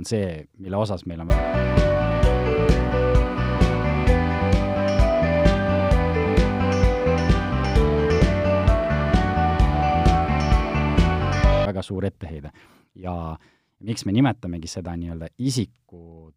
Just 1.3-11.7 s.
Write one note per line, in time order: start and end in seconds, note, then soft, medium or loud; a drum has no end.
1.30 1.52 F#3 soft
1.30 2.22 F#3 medium
1.30 1.54 B3 medium
1.30 2.69 B3 medium
1.30 1.53 D4 soft
1.30 1.55 D4 medium
1.30 1.55 F#4 soft
1.30 1.54 E5 loud
1.30 kick medium
1.30 closed hi-hat medium
1.53 1.74 B1 medium
1.53 1.76 F#3 soft
1.53 1.77 B3 medium
1.53 2.00 D4 medium
1.53 1.78 D4 soft
1.53 1.78 F#4 medium
1.53 2.26 D5 medium
1.77 1.97 F#1 medium
1.77 2.12 F#3 soft
1.77 2.12 B3 soft
1.77 2.11 D4 soft
1.77 3.60 F#4 medium
1.77 2.10 F#4 medium
1.77 kick medium
1.77 snare medium
1.77 closed hi-hat medium
2.00 2.20 A1 medium
2.00 2.45 D4 soft
2.11 2.22 B3 soft
2.11 2.23 D4 soft
2.11 2.23 F#4 medium
2.23 2.53 B1 medium
2.23 2.57 B2 medium
2.23 4.07 F#3 medium
2.23 2.58 F#3 medium
2.23 2.58 B3 medium
2.23 2.57 D4 medium
2.23 2.56 F#4 medium
2.23 2.46 B4 medium
2.23 kick loud
2.23 closed hi-hat medium
2.46 2.91 D4 medium
2.46 2.72 A4 medium
2.57 2.67 A1 medium
2.57 2.91 B3 soft
2.57 2.92 D4 soft
2.57 2.92 F#4 soft
2.69 2.89 B1 medium
2.69 3.14 B3 soft
2.69 2.93 B4 medium
2.69 kick loud
2.69 snare medium
2.69 closed hi-hat medium
2.91 3.21 B1 medium
2.91 3.36 F#3 medium
2.91 3.38 B3 medium
2.91 3.37 D4 medium
2.91 3.39 D4 soft
2.91 3.39 F#4 medium
2.91 3.81 B4 medium
3.15 4.06 B3 medium
3.15 kick loud
3.15 closed hi-hat medium
3.37 3.58 B1 medium
3.37 3.59 F#3 medium
3.37 3.60 B3 medium
3.37 3.84 D4 medium
3.37 3.61 D4 medium
3.37 3.62 F#4 medium
3.60 3.80 A1 medium
3.60 3.95 F#3 medium
3.60 3.96 B3 medium
3.60 3.95 D4 medium
3.60 4.12 F#4 medium
3.60 3.93 F#4 medium
3.60 kick medium
3.60 snare medium
3.60 closed hi-hat medium
3.84 4.04 D2 medium
3.84 4.30 D4 soft
3.94 4.06 B3 soft
3.94 4.06 D4 soft
3.94 4.07 F#4 soft
4.06 4.36 E2 medium
4.06 4.41 E3 medium
4.06 4.41 B3 medium
4.06 4.52 B3 medium
4.06 4.41 D4 medium
4.06 4.39 G4 medium
4.06 4.55 B4 medium
4.06 kick medium
4.06 closed hi-hat medium
4.30 4.76 D4 medium
4.40 4.51 F#2 medium
4.40 4.75 B3 soft
4.40 4.76 D4 soft
4.40 4.75 G4 medium
4.53 4.73 G2 medium
4.53 4.98 B3 soft
4.53 5.00 D5 loud
4.53 kick loud
4.53 snare medium
4.53 closed hi-hat medium
4.75 5.05 G2 medium
4.75 5.21 E3 soft
4.75 5.21 B3 soft
4.75 4.88 C4 soft
4.75 5.23 D4 medium
4.75 5.23 G4 medium
4.88 5.21 D4 soft
4.99 5.90 B3 soft
4.99 5.26 E5 medium
4.99 kick loud
4.99 closed hi-hat medium
5.22 5.42 E2 medium
5.22 5.43 E3 soft
5.22 5.45 B3 soft
5.22 5.68 D4 medium
5.22 5.46 D4 medium
5.22 5.46 G4 medium
5.22 5.94 D5 medium
5.45 5.65 G2 medium
5.45 5.79 E3 medium
5.45 5.80 B3 medium
5.45 5.79 D4 medium
5.45 7.28 G4 medium
5.45 5.77 G4 medium
5.45 kick medium
5.45 snare medium
5.45 closed hi-hat medium
5.68 5.88 F#2 medium
5.68 6.14 D4 soft
5.79 5.91 B3 soft
5.79 5.92 D4 soft
5.79 5.91 G4 medium
5.91 6.21 E2 loud
5.91 6.26 E3 medium
5.91 6.36 B3 medium
5.91 6.26 B3 medium
5.91 6.26 D4 medium
5.91 6.24 G4 medium
5.91 6.15 B4 medium
5.91 kick medium
5.91 closed hi-hat medium
6.14 6.60 D4 soft
6.14 6.36 A4 medium
6.25 6.35 G2 medium
6.25 6.60 B3 soft
6.25 6.61 D4 soft
6.25 6.60 G4 soft
6.37 6.57 G2 medium
6.37 6.82 B3 soft
6.37 6.59 B4 medium
6.37 kick loud
6.37 snare loud
6.37 closed hi-hat medium
6.60 6.89 F#2 medium
6.60 7.05 E3 soft
6.60 7.05 B3 soft
6.60 6.72 C4 soft
6.60 7.07 D4 soft
6.60 7.07 G4 medium
6.60 7.49 B4 medium
6.72 7.06 D4 soft
6.83 7.80 B3 medium
6.83 kick medium
6.83 closed hi-hat medium
7.05 7.29 E2 medium
7.05 7.27 E3 medium
7.05 7.29 B3 medium
7.05 7.18 C4 medium
7.05 7.29 D4 medium
7.05 7.30 G4 medium
7.18 7.52 D4 soft
7.29 7.49 F#2 medium
7.29 7.63 E3 medium
7.29 7.64 B3 medium
7.29 7.63 D4 medium
7.29 7.80 G4 medium
7.29 7.62 G4 medium
7.29 kick loud
7.29 snare loud
7.29 closed hi-hat medium
7.52 7.72 C2 medium
7.52 7.64 C4 soft
7.63 7.76 B3 soft
7.63 7.80 D4 soft
7.63 7.75 D4 medium
7.63 7.75 G4 medium
7.75 8.05 D2 loud
7.75 8.10 D3 medium
7.75 8.10 E3 medium
7.75 9.58 E3 medium
7.75 8.10 A3 medium
7.75 8.10 D4 medium
7.75 8.08 F#4 medium
7.75 8.22 A4 medium
7.75 kick medium
7.75 closed hi-hat medium
7.99 8.10 C4 medium
8.09 8.19 E2 medium
8.09 8.44 A3 soft
8.09 8.43 D4 soft
8.09 8.45 D4 soft
8.09 8.44 F#4 soft
8.21 8.41 F#2 medium
8.21 8.66 A3 medium
8.21 8.67 D5 loud
8.21 kick medium
8.21 snare loud
8.21 closed hi-hat medium
8.44 8.74 F#2 medium
8.44 8.89 E3 medium
8.44 8.90 A3 medium
8.44 8.90 D4 medium
8.44 8.92 D4 medium
8.44 8.92 F#4 medium
8.68 10.04 A3 medium
8.68 9.15 E5 medium
8.68 kick loud
8.68 closed hi-hat medium
8.90 9.10 D2 medium
8.90 9.12 E3 medium
8.90 9.13 A3 medium
8.90 9.36 D4 medium
8.90 9.14 D4 medium
8.90 9.15 F#4 medium
9.13 9.33 F#2 medium
9.13 9.48 E3 medium
9.13 9.48 A3 medium
9.13 9.48 D4 medium
9.13 10.96 F#4 medium
9.13 9.47 F#4 medium
9.13 9.59 F#5 loud
9.13 kick medium
9.13 snare medium
9.13 closed hi-hat medium
9.36 9.56 E2 medium
9.36 9.82 D4 medium
9.48 9.59 A3 soft
9.48 9.60 D4 soft
9.48 9.59 F#4 medium
9.59 9.89 D2 loud
9.59 9.94 D3 medium
9.59 11.44 E3 medium
9.59 9.94 E3 medium
9.59 9.95 A3 medium
9.59 9.94 D4 medium
9.59 9.92 F#4 medium
9.59 10.94 F#5 medium
9.59 kick loud
9.59 closed hi-hat medium
9.82 10.28 D4 medium
9.94 10.04 E2 medium
9.94 10.27 A3 soft
9.94 10.28 D4 soft
9.94 10.28 F#4 soft
10.05 10.25 E2 medium
10.05 10.50 A3 medium
10.05 kick loud
10.05 snare medium
10.05 closed hi-hat medium
10.27 10.58 D2 medium
10.27 10.72 E3 medium
10.27 10.74 A3 medium
10.27 10.40 C4 soft
10.27 10.76 D4 medium
10.27 10.76 F#4 medium
10.40 10.73 D4 soft
10.51 11.43 A3 medium
10.51 kick medium
10.51 closed hi-hat medium
10.74 10.94 D2 medium
10.74 10.95 E3 soft
10.74 10.96 A3 medium
10.74 11.20 D4 medium
10.74 10.98 D4 medium
10.74 10.98 F#4 medium
10.96 11.17 E2 medium
10.96 11.32 E3 medium
10.96 11.32 A3 medium
10.96 11.32 D4 medium
10.96 11.48 F#4 medium
10.96 11.30 F#4 medium
10.96 kick medium
10.96 snare medium
10.96 closed hi-hat medium
11.20 11.40 F#1 medium
11.20 11.32 C4 soft
11.32 11.43 A3 medium
11.32 11.48 D4 soft
11.32 11.44 D4 medium
11.32 11.43 F#4 medium
11.43 11.65 G1 medium
11.43 11.64 G3 medium
11.43 11.65 B3 medium
11.43 11.65 D4 medium
11.43 11.65 G4 medium
11.43 11.65 D5 loud
11.43 kick loud
11.43 crash medium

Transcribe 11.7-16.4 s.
väga suur etteheide. ja, miks me nimetamegi seda nii-öelda isiku